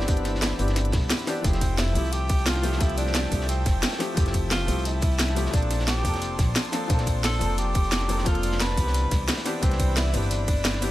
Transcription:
Already playing: upright bass G1, grand piano E3 B3 C4 D4 G4, tenor saxophone D4, analog synth pad D5 E5 B5
0.00 snare
0.06 grand piano E3 B3 C4 D4, kick, closed hi-hat
0.11 grand piano G4
0.17 closed hi-hat
0.25 snare, closed hi-hat
0.35 snare
0.42 snare, closed hi-hat
0.51 snare
0.57 upright bass G1, grand piano E3 B3 C4 D4, closed hi-hat, open hi-hat
0.62 grand piano G4
0.68 snare, closed hi-hat
0.76 snare, closed hi-hat
0.85 closed hi-hat
0.92 upright bass C2, kick, snare, closed hi-hat, open hi-hat
1.10 snare, closed hi-hat, open hi-hat
1.19 closed hi-hat
1.26 grand piano E3 B3 C4 D4 G4, tenor saxophone D4, snare, closed hi-hat, open hi-hat
1.36 closed hi-hat
1.42 upright bass F1, grand piano F3 A3 C4 E4, tenor saxophone C4, analog synth pad E5 G5 A5, kick, closed hi-hat
1.47 grand piano G4
1.53 snare, closed hi-hat
1.61 kick, closed hi-hat, ride bell
1.78 tenor saxophone E4, snare, closed hi-hat, open hi-hat
1.93 upright bass C2, grand piano F3 A3 C4 E4, closed hi-hat, open hi-hat, ride bell
1.98 grand piano G4
2.05 closed hi-hat
2.13 tenor saxophone G4, closed hi-hat
2.29 kick, closed hi-hat, ride bell
2.38 closed hi-hat
2.46 tenor saxophone F4, snare, closed hi-hat
2.55 snare
2.63 grand piano F3 A3 C4 E4 G4, closed hi-hat, open hi-hat, ride bell
2.72 snare
2.79 grand piano F3 A3 C4 E4, tenor saxophone E4, kick, closed hi-hat
2.83 grand piano G4
2.89 closed hi-hat
2.98 tenor saxophone D4, closed hi-hat, ride bell
3.07 snare
3.15 snare, closed hi-hat
3.25 snare
3.29 upright bass C2, grand piano F3 A3 C4 E4, kick, closed hi-hat, open hi-hat, ride bell
3.34 grand piano G4
3.41 snare
3.49 tenor saxophone C4, closed hi-hat
3.66 upright bass F1, kick, snare, closed hi-hat, ride bell
3.83 snare, closed hi-hat, open hi-hat
3.88 snare, open hi-hat
3.92 snare, open hi-hat
3.99 grand piano F3 A3 C4 E4 G4, snare, closed hi-hat, open hi-hat, ride bell
4.15 upright bass F1, grand piano F3 A3 C4 E4, kick, closed hi-hat
4.19 grand piano G4
4.26 snare, closed hi-hat
4.34 kick, closed hi-hat, ride bell
4.51 tenor saxophone F4, snare, closed hi-hat, open hi-hat
4.66 upright bass C2, grand piano F3 A3 C4 E4, closed hi-hat, open hi-hat, ride bell
4.70 grand piano G4
4.78 closed hi-hat
4.85 tenor saxophone E4, closed hi-hat
5.01 kick, closed hi-hat, ride bell
5.12 closed hi-hat
5.19 snare, closed hi-hat
5.28 snare
5.35 grand piano F3 A3 C4 E4 G4, closed hi-hat, open hi-hat, ride bell
5.46 snare
5.51 upright bass A#1, grand piano F3 A#3 C4 D4, tenor saxophone D4, analog synth pad D5 C6, kick, closed hi-hat
5.56 grand piano A4
5.62 closed hi-hat
5.71 snare, closed hi-hat, ride bell
5.79 snare
5.88 tenor saxophone G4, snare, closed hi-hat
5.97 snare
6.02 upright bass F1, grand piano F3 A#3 C4 D4, kick, closed hi-hat, open hi-hat, ride bell
6.07 grand piano A4
6.14 snare, closed hi-hat
6.22 closed hi-hat
6.39 upright bass A#1, kick, snare, closed hi-hat, ride bell
6.56 snare, closed hi-hat
6.65 closed hi-hat
6.72 grand piano F3 A#3 C4 D4 A4, snare, closed hi-hat, open hi-hat, ride bell
6.88 upright bass A#1, grand piano F3 A#3 C4 D4, kick, closed hi-hat
6.92 grand piano A4
6.98 snare, closed hi-hat
7.07 kick, closed hi-hat, ride bell
7.24 tenor saxophone A4, snare, closed hi-hat, open hi-hat
7.39 upright bass F1, grand piano F3 A#3 C4 D4, closed hi-hat, open hi-hat, ride bell
7.43 grand piano A4
7.49 closed hi-hat
7.58 tenor saxophone G4, closed hi-hat
7.74 kick, closed hi-hat, ride bell
7.84 closed hi-hat
7.92 snare, closed hi-hat
8.01 snare
8.08 grand piano F3 A#3 C4 D4 A4, closed hi-hat, open hi-hat, ride bell
8.18 snare
8.24 grand piano F3 A#3 C4 D4, tenor saxophone F4, kick, closed hi-hat
8.29 grand piano A4
8.35 closed hi-hat
8.43 closed hi-hat, ride bell
8.52 snare
8.60 tenor saxophone B4, snare, closed hi-hat
8.70 snare
8.75 upright bass C2, grand piano E3 B3 C4 D4, analog synth pad E5 B5, kick, closed hi-hat, open hi-hat, ride bell
8.80 grand piano G4
8.87 snare
8.94 closed hi-hat
9.11 upright bass C2, kick, snare, closed hi-hat, ride bell
9.28 snare, closed hi-hat, open hi-hat
9.33 snare, open hi-hat
9.37 snare, open hi-hat
9.44 grand piano E3 B3 C4 D4 G4, tenor saxophone D4, snare, closed hi-hat, open hi-hat, ride bell
9.60 upright bass C2, grand piano E3 C4 D4 B4, tenor saxophone C4, kick, closed hi-hat
9.65 grand piano G4
9.71 snare, closed hi-hat
9.80 kick, closed hi-hat, ride bell
9.96 tenor saxophone E4, snare, closed hi-hat, open hi-hat
10.12 upright bass G1, grand piano E3 B3 C4 D4, tenor saxophone D4, closed hi-hat, open hi-hat, ride bell
10.16 grand piano G4
10.22 closed hi-hat
10.31 closed hi-hat
10.48 kick, closed hi-hat, ride bell
10.56 closed hi-hat
10.65 snare, closed hi-hat
10.74 snare
10.81 grand piano E3 B3 C4 D4 G4, closed hi-hat, open hi-hat, ride bell

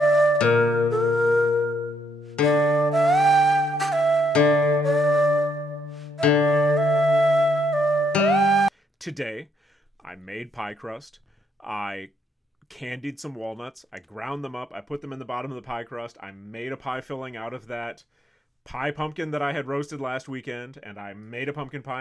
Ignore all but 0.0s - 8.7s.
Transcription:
Already playing: koto D3, shakuhachi D5
0.35 shakuhachi D5
0.41 koto A#2, shakuhachi A#4
0.91 shakuhachi A#4
2.38 koto D3
2.43 shakuhachi D5
2.92 shakuhachi E5
3.19 shakuhachi G5
3.80 shakuhachi G5
3.88 shakuhachi G5
3.92 shakuhachi E5
4.35 koto D3, shakuhachi D5
4.84 shakuhachi D5
6.19 koto D3, shakuhachi E5
6.28 shakuhachi D5
6.77 shakuhachi E5
7.73 shakuhachi D5
8.15 koto G3
8.20 shakuhachi G5

